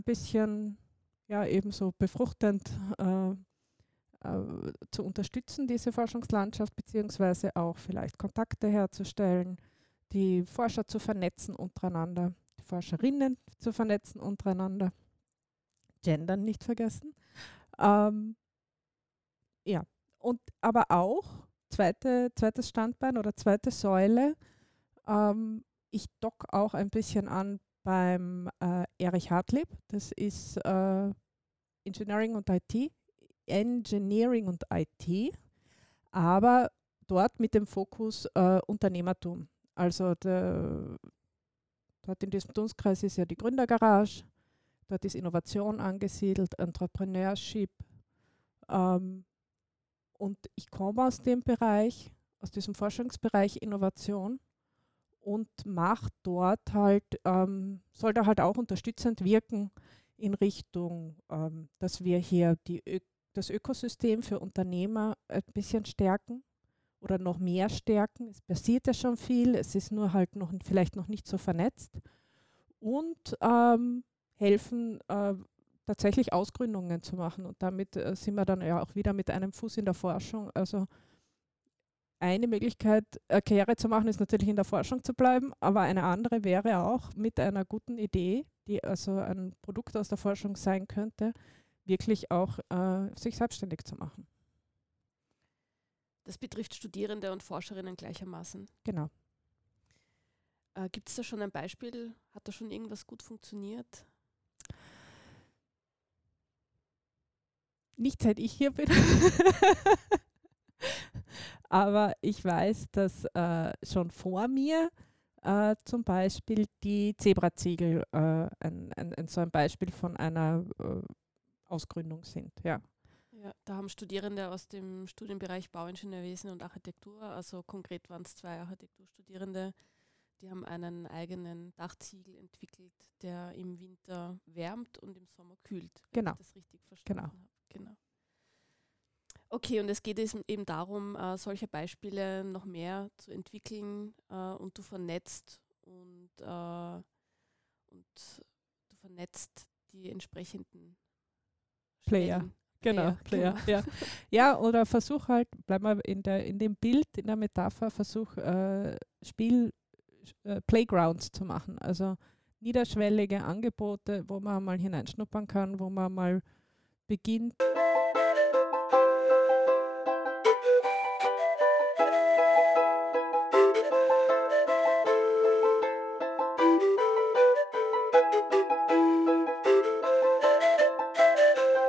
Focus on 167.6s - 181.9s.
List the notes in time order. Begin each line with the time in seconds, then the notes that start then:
Already playing: E4 A4 C5 E5 A5
167.60 C5
167.75 E4 C5 E5 A5
167.95 E4 C5 A5
168.15 E4 A4 C5 E5 A5
168.35 D5
168.53 E4 C5 E5 A5
168.73 E4 C5 A5
168.91 E4 G4 C5 E5 G5
169.30 E4 C5 E5 G5
169.49 E4 C5 G5
169.67 E4 G4 C5 E5 G5
170.06 E4 C5 E5 G5
170.25 E4 C5 G5
170.45 G4 A4 B4 D5 G5 B5
170.64 B4
170.82 B4 D5 G5 B5
171.04 B4 D5 B5
171.20 G4 G5
171.24 B4 D5 G5 B5
171.38 E5
171.57 B4 D5 G5
171.61 D5 B5
171.80 B4 D5 B5
171.95 G#4 E5
171.99 E4 B4 G#5
172.06 D5
172.11 E5
172.37 E4 B4 E5 G#5
172.56 E4 B4 G#5
172.75 E4 G#4 B4 E5 G#5
173.13 E4 B4 E5 G#5
173.33 E4 B4 G#5
173.53 E4 G4 A4 C5 E5 A5
173.74 A4
173.84 D5
173.91 E4 C5 E5 A5
174.10 E4 C5 A5
174.29 E4 A4 C5 E5 A5
174.49 D5
174.67 E4 C5 E5 A5
174.85 E4 C5 A5
175.05 E4 A4 C5 E5 A5
175.43 E4 C5 E5 A5
175.63 E4 C5 A5
175.82 E4 A4 C5 E5 A5
176.20 E4 C5 E5 A5
176.39 E4 C5 A5
176.58 E4 G4 B4 D5 G5 B5
176.80 G4
176.97 A4 B4 D5 G5 B5
177.16 B4 D5 B5
177.35 G4 B4 D5 G5 B5
177.55 D5
177.73 A4 B4 D5 G5 B5
177.93 B4 D5 B5
178.12 E4 G#4 B4 E5 G#5
178.32 G#4
178.50 E4 G4 B4 E5 G#5
178.70 E4 B4 G#5
178.88 E4 G#4 B4 E5 G#5
179.26 E4 B4 E5 G#5
179.46 E4 B4 G#5
179.65 E4 G4 A4 C5 E5 A5
179.83 A4
180.02 E4 C5 E5 A5
180.22 E4 C5 A5
180.41 E4 A4 C5 D5 E5 A5
180.60 E5
180.78 E4 C5 D5 E5 A5
180.99 E4 C5 A5
181.16 E4 G4 C5 E5 G5
181.36 D5
181.56 E4 C5 E5 G5
181.75 E4 C5 G5